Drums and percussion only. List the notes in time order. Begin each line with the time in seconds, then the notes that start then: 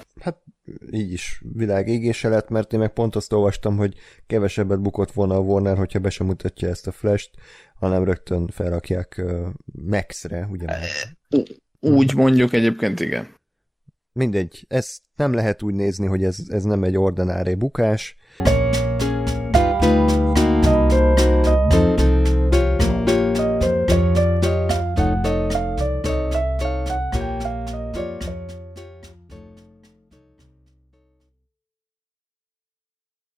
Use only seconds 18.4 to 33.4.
18.45 kick, cross-stick, snare
18.73 snare
18.99 snare
19.27 kick, snare
19.54 kick, cross-stick, snare
19.82 snare
20.08 snare
20.35 kick, cross-stick, snare
20.62 kick, snare
20.90 snare
21.17 cross-stick, snare
21.44 kick, snare
21.71 kick, cross-stick, snare
21.98 snare
22.25 snare
22.52 kick, snare
22.80 kick, cross-stick, snare
23.07 snare
23.35 snare
23.61 kick, snare
23.88 kick, cross-stick, snare
24.15 snare
24.42 snare
24.69 kick, cross-stick, snare
24.96 kick, snare
25.24 snare
25.50 cross-stick, snare
25.77 kick, snare
26.04 kick, cross-stick, snare
26.31 snare
26.59 snare
26.86 kick, snare
27.12 kick, cross-stick, snare
27.40 snare
27.67 snare
27.93 kick, snare
28.21 kick, cross-stick, snare
28.49 snare
28.76 snare
29.03 kick, cross-stick, snare
29.30 kick, snare
29.57 snare
29.84 cross-stick, snare
30.11 kick, snare
30.38 kick, cross-stick, snare
30.66 snare
30.93 snare
31.19 kick, snare